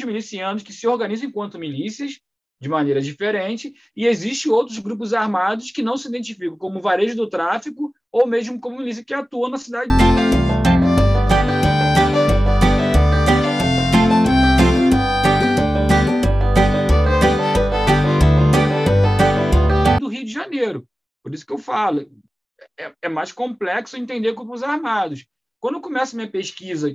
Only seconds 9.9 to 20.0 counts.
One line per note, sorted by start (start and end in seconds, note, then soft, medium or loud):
9.90 10.11 F1 medium
9.90 10.29 F2 medium
9.90 10.13 C4 medium
9.90 10.16 G4 medium
9.90 10.19 A5 loud
9.98 10.30 F3 medium
9.98 10.31 A3 medium
9.98 10.09 C4 loud
9.98 10.31 C4 loud
9.98 10.09 F4 loud
9.98 10.31 F4 medium
9.98 10.09 C5 loud
9.98 10.09 A5 loud
10.17 10.62 G4 medium
10.17 10.50 F5 medium
10.32 10.76 C2 medium
10.32 10.63 E2 medium
10.32 10.79 F4 medium
10.49 10.95 A3 medium
10.65 10.96 F2 medium
10.65 10.74 C4 medium
10.65 10.74 F4 medium
10.65 10.98 G4 medium
10.65 10.74 C5 medium
10.65 10.75 A5 loud
10.82 10.98 F4 medium
10.82 11.28 D5 medium
10.97 11.41 G1 medium
10.97 11.60 G2 medium
10.97 11.63 G3 medium
11.15 12.46 B3 medium
11.29 11.61 D3 medium
11.29 11.62 G3 medium
11.29 11.40 B3 medium
11.29 11.62 B3 medium
11.29 11.77 D4 medium
11.29 11.40 G4 loud
11.29 11.62 G4 medium
11.29 11.40 D5 loud
11.29 11.40 G5 loud
11.48 11.93 G4 medium
11.48 12.09 G5 loud
11.63 12.07 D2 medium
11.63 11.94 D3 medium
11.63 11.95 G3 medium
11.81 12.12 D4 medium
11.95 12.27 D3 medium
11.95 12.27 G3 medium
11.95 12.28 G3 medium
11.95 12.05 B3 medium
11.95 12.28 B3 medium
11.95 12.06 G4 loud
11.95 12.28 G4 loud
11.95 12.06 D5 loud
11.95 12.06 G5 medium
12.13 12.59 D4 medium
12.13 12.44 D5 loud
12.28 12.72 G1 medium
12.28 12.91 G2 medium
12.28 12.76 G3 medium
12.46 12.92 B3 medium
12.46 12.80 D5 medium
12.61 12.93 D3 medium
12.61 12.93 G3 medium
12.61 12.71 B3 loud
12.61 12.93 B3 medium
12.61 13.08 D4 medium
12.61 12.71 G4 loud
12.61 12.94 G4 medium
12.61 12.71 D5 loud
12.61 12.71 G5 loud
12.78 13.25 G3 medium
12.78 12.96 E5 medium
12.94 13.38 D2 medium
12.94 13.25 D3 loud
12.94 13.41 B3 medium
12.94 13.45 D5 loud
13.12 13.57 G4 medium
13.26 13.58 D3 medium
13.26 13.59 G3 loud
13.26 13.60 G3 medium
13.26 13.37 B3 medium
13.26 13.59 B3 medium
13.26 13.37 G4 loud
13.26 13.59 G4 loud
13.26 13.37 D5 loud
13.26 13.37 G5 loud
13.44 13.61 D4 medium
13.44 14.09 F5 loud
13.60 14.04 F1 medium
13.60 14.23 F2 medium
13.60 14.07 A3 medium
13.78 14.23 C4 medium
13.92 14.24 F3 medium
13.92 14.24 A3 medium
13.92 14.02 C4 loud
13.92 14.25 C4 medium
13.92 14.03 F4 loud
13.92 14.40 F4 medium
13.92 14.25 F4 medium
13.92 14.03 C5 loud
13.92 14.03 A5 loud
14.09 14.56 A3 medium
14.09 14.24 A5 loud
14.26 14.70 C2 medium
14.26 14.89 C3 medium
14.26 14.73 C4 medium
14.26 14.60 G5 loud
14.43 14.89 G4 medium
14.58 14.75 F3 medium
14.58 14.75 A3 medium
14.58 14.92 A3 medium
14.58 14.68 C4 loud
14.58 14.75 C4 loud
14.58 14.68 F4 loud
14.58 14.74 F4 loud
14.58 14.68 C5 loud
14.58 14.91 F5 loud
14.58 14.68 A5 medium
14.75 14.92 C4 soft
14.75 14.91 F4 medium
14.75 14.92 F4 medium
14.91 15.36 G1 medium
14.91 15.54 G2 medium
14.91 15.38 B3 medium
14.91 15.86 G5 loud
15.23 15.40 D3 medium
15.23 15.41 G3 medium
15.23 15.34 B3 medium
15.23 15.41 B3 medium
15.23 15.57 D4 medium
15.23 15.34 G4 loud
15.23 15.39 G4 loud
15.23 15.34 D5 loud
15.23 15.34 G5 loud
15.40 15.57 B3 medium
15.40 15.56 G4 medium
15.40 15.88 G4 medium
15.57 16.02 D2 medium
15.57 15.88 D3 medium
15.57 16.04 D4 medium
15.75 16.20 G3 medium
15.89 16.06 D3 medium
15.89 16.06 G3 medium
15.89 15.99 B3 medium
15.89 16.07 B3 medium
15.89 16.00 G4 loud
15.89 16.24 G4 medium
15.89 16.06 G4 loud
15.89 16.00 D5 medium
15.89 16.00 G5 loud
16.07 16.23 B3 medium
16.07 16.23 D4 medium
16.07 16.22 G4 medium
16.23 16.67 G1 medium
16.23 16.86 G2 medium
16.23 16.73 G3 medium
16.41 16.89 B3 medium
16.55 16.87 D3 medium
16.55 16.88 G3 medium
16.55 16.65 B3 medium
16.55 16.88 B3 medium
16.55 17.39 D4 medium
16.55 16.66 G4 loud
16.55 16.88 G4 medium
16.55 16.66 D5 loud
16.55 16.66 G5 loud
16.74 17.54 G3 medium
16.89 17.33 D2 medium
16.89 17.20 D3 medium
16.89 17.22 B3 medium
16.89 17.05 D5 medium
17.06 17.87 G4 medium
17.06 17.24 C5 medium
17.21 17.53 D3 medium
17.21 17.53 G3 medium
17.21 17.31 B3 medium
17.21 17.72 B3 medium
17.21 17.54 B3 loud
17.21 17.31 G4 loud
17.21 17.54 G4 loud
17.21 17.39 B4 medium
17.21 17.31 D5 medium
17.21 17.32 G5 loud
17.39 18.53 D4 medium
17.39 17.57 A4 loud
17.55 17.99 G1 medium
17.55 18.18 G2 medium
17.55 18.04 G3 medium
17.55 17.71 B4 medium
17.71 18.20 B3 medium
17.71 17.89 A4 loud
17.87 18.19 D3 medium
17.87 18.19 G3 medium
17.87 17.97 B3 medium
17.87 18.20 B3 medium
17.87 18.04 G4 medium
17.87 18.34 G4 medium
17.87 17.97 G4 medium
17.87 18.20 G4 medium
17.87 17.97 D5 loud
17.87 17.97 G5 loud
18.04 18.36 G3 medium
18.04 18.22 F4 medium
18.20 18.65 D2 medium
18.20 18.52 D3 medium
18.20 18.67 B3 medium
18.20 18.39 E4 medium
18.37 18.69 G3 medium
18.37 18.56 F4 medium
18.53 18.85 D3 medium
18.53 18.85 G3 medium
18.53 18.63 B3 loud
18.53 18.85 B3 loud
18.53 19.00 D4 medium
18.53 18.63 G4 loud
18.53 18.70 G4 medium
18.53 18.86 G4 loud
18.53 18.63 D5 loud
18.53 18.63 G5 loud
18.70 18.85 G3 medium
18.70 18.89 A4 medium
18.86 19.30 G1 loud
18.86 19.49 G2 medium
18.86 19.33 G3 medium
18.86 19.06 B4 loud
19.04 19.49 B3 medium
19.04 19.21 A4 medium
19.19 19.51 D3 medium
19.19 19.51 G3 medium
19.19 19.29 B3 loud
19.19 19.51 B3 medium
19.19 19.66 D4 medium
19.19 19.29 G4 loud
19.19 19.39 G4 medium
19.19 19.51 G4 medium
19.19 19.29 D5 loud
19.19 19.29 G5 loud
19.36 19.82 G3 medium
19.36 19.54 E4 medium
19.52 19.96 D2 medium
19.52 19.84 A2 medium
19.52 19.84 B3 medium
19.52 19.69 F4 medium
19.69 19.98 G4 medium
19.69 19.88 G4 medium
19.85 19.98 G2 medium
19.85 19.94 B3 medium
19.85 19.98 B3 medium
19.85 19.95 G4 medium
19.85 19.98 A4 medium
19.85 19.95 D5 loud
19.85 19.95 G5 loud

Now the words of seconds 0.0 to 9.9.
milicianos que se organizam enquanto milícias de maneira diferente, e existe outros grupos armados que não se identificam como varejo do tráfico ou mesmo como milícia que atua na cidade